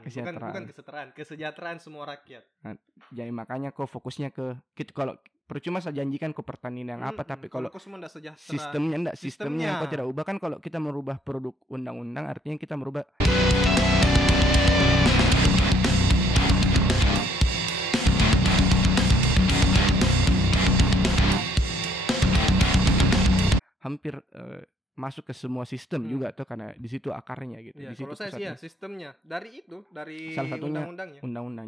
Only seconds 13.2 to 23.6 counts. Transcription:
<<
  \new Staff \with { instrumentName = "Lead electric guitar" } { \time 4/4 \key b \phrygian \tempo 4 = 115 b'8. e''8. d''2 r8 | r1 | r1 | r1 |
r1 | }
  \new Staff \with { instrumentName = "Distorted electric guitar" } { \clef bass \time 4/4 \key b \phrygian <b,, fis, b,>1 | <b,, fis,>16 <b,, fis,>16 <c, g,>16 <b,, fis,>16 <b,, fis,>8 <b,, fis,>8 <b,, fis,>16 <b,, fis,>16 <b,, fis,>16 <b,, fis,>8 <c, g,>16 r8 | r4 r16 <b,, fis,>16 <d, a,>16 <b,, fis,>16 <b,, fis,>16 <b,, fis,>16 <b,, fis,>16 <b,, fis,>16 <b,, fis,>16 <b,, fis,>8 <b,, fis,>16 | <b,, fis,>16 <b,, fis,>16 <c, g,>16 <b,, fis,>16 <b,, fis,>8 <b,, fis,>8 <b,, fis,>16 <b,, fis,>16 <b,, fis,>16 <b,, fis,>8 <c, g,>16 r8 |
r4 r16 <b,, fis,>16 <d, a,>16 <b,, fis,>16 <b,, fis,>16 <b,, fis,>16 <b,, fis,>16 <b,, fis,>16 <b,, fis,>16 <b,, fis,>8 <b,, fis,>16 | }
  \new Staff \with { instrumentName = "Distorted electric guitar" } { \clef bass \time 4/4 \key b \phrygian <b,, fis, b,>2.~ <b,, fis, b,>8 <b,, fis, b,>8 | <b,, fis,>16 <b,, fis,>16 <c, g,>16 <b,, fis,>16 <b,, fis,>8 <b,, fis,>8 <b,, fis,>16 <b,, fis,>16 <b,, fis,>16 <b,, fis,>8 <c, g,>16 r8 | r4 r16 <b,, fis,>16 <d, a,>16 <b,, fis,>16 <b,, fis,>16 <b,, fis,>16 <b,, fis,>16 <b,, fis,>16 <b,, fis,>16 <b,, fis,>8 <b,, fis,>16 | <b,, fis,>16 <b,, fis,>16 <c, g,>16 <b,, fis,>16 <b,, fis,>8 <b,, fis,>8 <b,, fis,>16 <b,, fis,>16 <b,, fis,>16 <b,, fis,>8 <c, g,>16 r8 |
r4 r16 <b,, fis,>16 <d, a,>16 <b,, fis,>16 <b,, fis,>16 <b,, fis,>16 <b,, fis,>16 <b,, fis,>16 <b,, fis,>16 <b,, fis,>8 <b,, fis,>16 | }
  \new Staff \with { instrumentName = "Overdriven electric guitar" } { \clef bass \time 4/4 \key b \phrygian <b,, fis, b,>8 <b,, fis, b,>8 <b,, fis, b,>8 <b,, fis, b,>8 <b,, fis, b,>8 <b,, fis, b,>8 <b,, fis, b,>8 <b,, fis, b,>8 | <b,, fis,>16 <b,, fis,>16 <c, g,>16 <b,, fis,>16 <b,, fis,>8 <b,, fis,>8 <b,, fis,>16 <b,, fis,>16 <b,, fis,>16 <b,, fis,>8 <c, g,>16 r8 | r4 r16 <b,, fis,>16 <d, a,>16 <b,, fis,>16 <b,, fis,>16 <b,, fis,>16 <b,, fis,>16 <b,, fis,>16 <b,, fis,>16 <b,, fis,>8 <b,, fis,>16 | <b,, fis,>16 <b,, fis,>16 <c, g,>16 <b,, fis,>16 <b,, fis,>8 <b,, fis,>8 <b,, fis,>16 <b,, fis,>16 <b,, fis,>16 <b,, fis,>8 <c, g,>16 r8 |
r4 r16 <b,, fis,>16 <d, a,>16 <b,, fis,>16 <b,, fis,>16 <b,, fis,>16 <b,, fis,>16 <b,, fis,>16 <b,, fis,>16 <b,, fis,>8 <b,, fis,>16 | }
  \new Staff \with { instrumentName = "Fingered electric bass" } { \clef bass \time 4/4 \key b \phrygian b,,,8 b,,,8 b,,,8 b,,,8 b,,,8 b,,,8 b,,,8 b,,,8 | b,,,16 b,,,16 c,,16 b,,,16 b,,,8 b,,,8 b,,,16 b,,,16 b,,,16 b,,,8 c,,16 r8 | r4 r16 b,,,16 d,,16 b,,,16 b,,,16 b,,,16 b,,,16 b,,,16 b,,,16 b,,,8 b,,,16 | b,,,16 b,,,16 c,,16 b,,,16 b,,,8 b,,,8 b,,,16 b,,,16 b,,,16 b,,,8 c,,16 r8 |
r4 r16 b,,,16 d,,16 b,,,16 b,,,16 b,,,16 b,,,16 b,,,16 b,,,16 b,,,8 b,,,16 | }
  \new DrumStaff \with { instrumentName = "Drums" } \drummode { \time 4/4 <bd cymr>8 <bd cymr>16 bd16 <cymr sn>8 <bd cymr>16 bd16 <bd cymr>16 bd16 <bd cymr>16 bd16 tommh8 sn16 sn16 | <cymc bd>16 bd16 <cymc bd>16 bd16 <cymc sn>8 <cymc bd>8 <cymc bd>16 bd16 <cymc bd>16 bd16 <cymc sn>16 bd16 cymc8 | <cymc bd>8 cymc8 <cymc sn>16 bd16 <cymc bd>16 bd16 <cymc bd>16 bd16 <cymc bd>16 bd16 <cymc sn>16 bd16 cymc16 bd16 | <cymc bd>16 bd16 <cymc bd>16 bd16 <cymc sn>8 <cymc bd>8 <cymc bd>16 bd16 <cymc bd>16 bd16 <cymc sn>16 bd16 cymc8 |
<cymc bd>8 cymc8 <cymc sn>16 bd16 <cymc bd>16 bd16 <cymc bd>16 bd16 <cymc bd>16 bd16 <cymc sn>16 bd16 cymc16 bd16 | }
>>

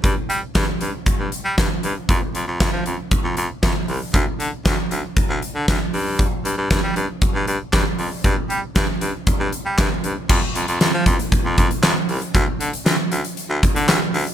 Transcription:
<<
  \new Staff \with { instrumentName = "Baritone saxophone" } { \clef bass \time 4/4 \key f \lydian \tempo 4 = 117 g,16 r16 g16 r16 g,16 r16 g,16 r8 g,16 r16 g16 g,16 r16 g,16 r16 | f,16 r16 f,16 f,16 f,16 f16 f,16 r8 f,16 f,16 r16 f,16 r16 c,16 r16 | d,16 r16 d16 r16 d,16 r16 d,16 r8 d,16 r16 d16 d,16 r16 g,8~ | g,16 r16 g,16 g,16 g,16 g16 g,16 r8 g,16 g,16 r16 g,16 r16 f,16 r16 |
g,16 r16 g16 r16 g,16 r16 g,16 r8 g,16 r16 g16 g,16 r16 g,16 r16 | f,16 r16 f,16 f,16 f,16 f16 f,16 r8 f,16 f,16 r16 f,16 r16 c,16 r16 | d,16 r16 d16 r16 d,16 r16 d,16 r8 d,16 r16 d16 d,16 r16 d,16 r16 | }
  \new DrumStaff \with { instrumentName = "Drums" } \drummode { \time 4/4 <hh bd>8 hh8 <hh bd sn>8 hh8 <hh bd>8 hh8 <hh bd sn>8 hh8 | <hh bd>8 hh8 <hh bd sn>8 hh8 <hh bd>8 hh8 <hh bd sn>8 hho8 | <hh bd>8 hh8 <hh bd sn>8 hh8 <hh bd>8 hh8 <hh bd sn>8 hho8 | <hh bd>8 hh8 <hh bd sn>8 hh8 <hh bd>8 hh8 <hc hh bd sn>8 hho8 |
<hh bd>8 hh8 <hh bd sn>8 hh8 <hh bd>8 hh8 <hc hh bd sn>8 hh8 | <cymc bd>8 hh16 hh16 <hh sn>8 <hh bd>16 hh16 <hh bd>8 <hh bd>16 hh16 <hc hh sn>8 hho16 hh16 | <hh bd>8 hh16 hh16 <hh sn>8 hh16 hh16 hh8 <hh bd>16 hh16 <hc hh sn>8 hho16 hh16 | }
>>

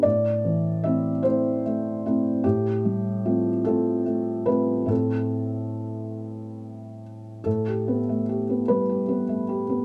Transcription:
<<
  \new Staff \with { instrumentName = "Felt piano" } { \time 6/8 \key a \minor \tempo 4. = 49 d''4 e''8 c''4. | g'4. a'4 b'8 | a'2~ a'8 r8 | a'4. b'4. | }
  \new Staff \with { instrumentName = "Felt piano" } { \time 6/8 \key a \minor a,8 e8 <a c' e'>8 <a c' e'>8 a8 <a c' e'>8 | a,8 g8 <a c' f'>8 <a c' f'>8 a8 <a c' f'>8 | <a, a c' e'>2. | a,16 g'16 b16 a16 g'16 b16 g16 g'16 b16 a16 g'16 b16 | }
>>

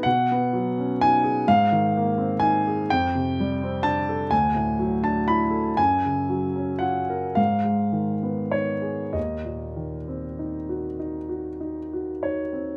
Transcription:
\new Staff \with { instrumentName = "Grand piano" } { \time 6/8 \key aes \dorian \tempo 4. = 39 << { fis''4 gis''8 f''4 aes''8 | g''4 a''8 aes''8. a''16 ces'''8 | aes''4 ges''8 f''4 des''8 | ees''4. r4 des''8 | } \\ { b,16 b16 fis16 cis'16 dis'16 gis'16 aes,16 ees16 bes16 c'16 ees'16 aes'16 | f,16 c16 g16 c'16 d'16 a'16 d,16 a,16 fis16 d'16 e'16 a'16 | ges,16 des16 ges16 des'16 f'16 bes'16 aes,16 aes16 ees16 ces'16 ees'16 aes'16 | ees,16 bes,16 ees16 c'16 ees'16 ges'16 ees'16 ges'16 ees'16 ges'16 ees'16 c'16 | } >> }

